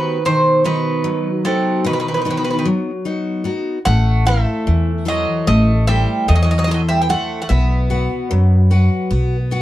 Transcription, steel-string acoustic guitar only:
Already playing: B3 F#4 G4
0.25 B2
0.64 B3 D#4 F#4
1.04 F#3
1.45 B3 D#4 F#4
1.85 B2
2.25 B3 D#4 F#4
2.65 F#3
3.05 B3 D#4 F#4
3.44 B3 D#4 F#4
3.86 A3
4.26 E4 A4 C5
4.67 E3
5.05 E4 A4 C5
5.47 A3
5.88 E4 A4 C5
6.28 E3
6.67 E4 A4 C5
7.09 E4 A4 C5
7.50 B3
7.90 F#4 B4 F#5
8.31 F#3
8.71 F#4 B4 F#5
9.11 B3
9.51 F#4 B4 F#5

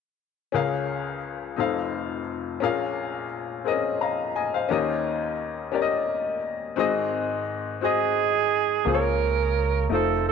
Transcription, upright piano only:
0.52 C#2 C#3 C#4 G#4 A#4 F5
1.56 F1 F2 D#4 A4 C5 F5
2.60 A#1 A#2 C#4 G#4 A#4 F5
3.65 C4 G#4 A#4 D#5
3.71 C#4
4.01 F5 A#5
4.36 D#5 G#5
4.54 C5 F5
4.69 D#2 D#3 C#4 G4 A#4 D#5
5.72 C#4 G4 A#4 D5
5.82 D#5
6.76 G#1 G#2 C4 F#4 G#4 D#5
7.81 C4 F#4 G#4 D#5
8.85 C#3 A#3 F4 G#4 C5
8.94 C#5
9.89 A3 D#4 F4 C5

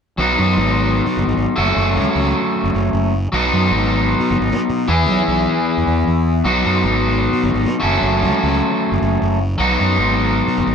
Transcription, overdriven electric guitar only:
0.18 F#3 B3 D#4 F#4
1.56 F#3 A3 C#4 F#4
3.32 F#3 B3 D#4 F#4
4.88 E3 B3 E4 G#4
6.44 F#3 B3 D#4 F#4
7.80 F#3 A3 C#4 F#4
9.58 F#3 B3 D#4 F#4

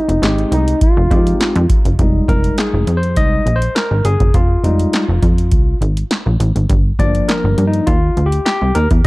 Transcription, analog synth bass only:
0.08 F1
0.22 G#1
0.52 C2
0.97 F1
1.11 F2
1.56 F2
1.85 F#1
1.99 F1
2.28 F1
2.74 F1
2.87 F2
3.17 C2
3.46 A#1
3.91 G#1
4.05 G1
4.20 F#1
4.34 F1
4.64 F1
5.08 F1
5.23 F2
5.52 C2
5.81 G#1
6.26 A#1
6.40 A1
6.56 G#1
6.70 G1
6.99 G1
7.44 G1
7.58 G2
7.87 D#2
8.17 D2
8.62 C2
8.76 D#2
8.91 E2

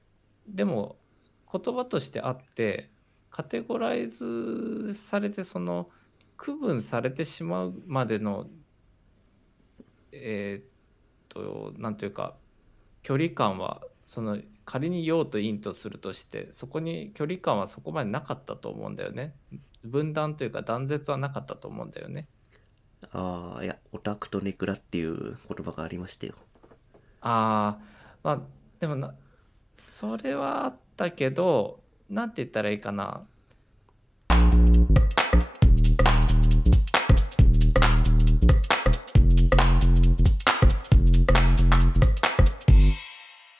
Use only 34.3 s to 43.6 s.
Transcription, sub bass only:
Already playing: A#1
34.52 A#1
34.89 G#1
35.33 A#1
35.62 D#1
35.99 D#1
36.29 D#1
36.65 A#1
37.09 D#1
37.39 D#1
37.76 D#1
38.05 D#1
38.42 A#1
38.86 D#1
39.15 F1
39.52 F1
39.82 F1
40.18 F1
40.62 F1
40.92 F1
41.29 F1
41.58 F1
41.95 F1
42.39 F1
42.68 G1

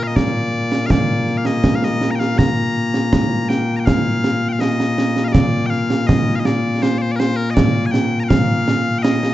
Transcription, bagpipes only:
Already playing: A#2 A#3
0.03 D#5 F5
0.16 D5
0.86 F5
0.91 D5
1.38 F5
1.46 D#5
1.75 F5
1.84 D#5
2.11 A#5
2.15 G5
2.19 F5
2.38 A#5
3.49 G5
3.76 G5 A#5
3.86 F5
4.49 F5 G5
4.61 D#5
5.24 D#5 F5
5.33 D5
5.66 F5 G5
6.07 D#5
6.35 F5
6.40 D#5
6.46 D5
6.82 C5
6.98 C5 D5
7.12 D5
7.16 A#4 C5
7.36 A#4
7.51 D#5
7.55 D5
7.86 G#5
7.91 G5
8.20 G5 A#5
8.29 F5
8.99 D#5 G5

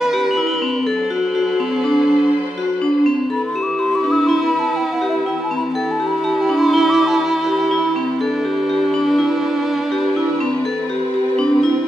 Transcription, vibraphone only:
0.13 G4
0.37 E4
0.62 C4
0.87 A4
1.10 F#4
1.35 F#4
1.60 C4
1.84 D4
2.58 F#4
2.82 D4
3.06 C4
3.30 A4
3.55 G4
3.79 G4
4.04 D4
4.29 E4
5.01 G4
5.26 E4
5.51 C4
5.75 A4
6.00 G4
6.24 G4
6.49 D4
6.74 E4
7.47 G4
7.71 E4
7.96 C4
8.21 A4
8.45 G4
8.70 G4
8.94 D4
9.19 E4
9.92 G4
10.16 E4
10.40 C4
10.65 A4
10.90 G4
11.14 G4
11.39 D4
11.63 E4

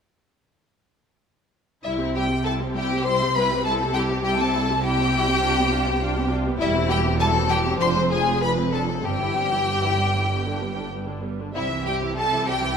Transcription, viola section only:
1.85 G3 E4
2.00 C4 G4
2.16 G3 E4
2.30 C4 G4
2.45 G3 E4
2.61 C4 G4
2.76 G3 E4
2.91 C4 G4
3.06 G3 E4
3.21 C4 G4
3.36 G3 E4
3.51 C4 G4
3.65 G3 E4
3.80 C4 G4
3.95 G3 E4
4.10 C4 G4
4.25 G3 E4
4.39 C4 G4
4.55 G3 E4
4.70 C4 G4
4.84 G3 E4
4.99 C4 G4
5.14 G3 E4
5.28 C4 G4
5.43 D4 F4
5.58 B3 G4
5.72 D4 F4
5.87 B3 G4
6.02 D4 F4
6.16 B3 G4
6.31 D4 F4
6.46 B3 G4
6.61 G3 E4
6.76 C4 G4
6.90 G3 E4
7.04 C4 G4
7.20 G3 E4
7.34 C4 G4
7.50 G3 E4
7.65 C4 G4
7.80 F3 D4
7.95 G#3 C4
8.11 F3 D4
8.27 G#3 C4
8.42 F3 D4
8.57 G#3 C4
8.72 F3 D4
8.88 G#3 C4
9.04 G3 C4
9.21 E3 E4
9.36 G3 C4
9.52 E3 E4
9.68 G3 C4
9.83 E3 E4
9.99 G3 C4
10.15 E3 E4
10.30 G3 B3
10.46 D3 D4
10.62 G3 B3
10.77 D3 D4
10.93 G3 B3
11.08 D3 D4
11.23 G3 B3
11.39 D3 D4
11.54 G3 C4
11.71 E3 E4
11.87 G3 C4
12.02 E3 E4
12.17 G3 C4
12.32 E3 E4
12.47 G3 C4
12.63 E3 E4

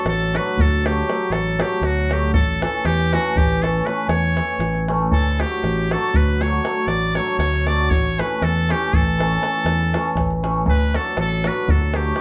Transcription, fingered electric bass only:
0.05 A1
0.57 D2
1.30 A1
1.81 D2
2.33 A1
2.85 E2
3.36 A1
4.08 E2
4.59 A1
5.11 D2
5.64 A1
6.15 D2
6.87 A1
7.39 D2
7.90 A1
8.42 E2
8.93 A1
9.64 E2
10.15 A1
10.66 D2
11.17 A1
11.68 D2

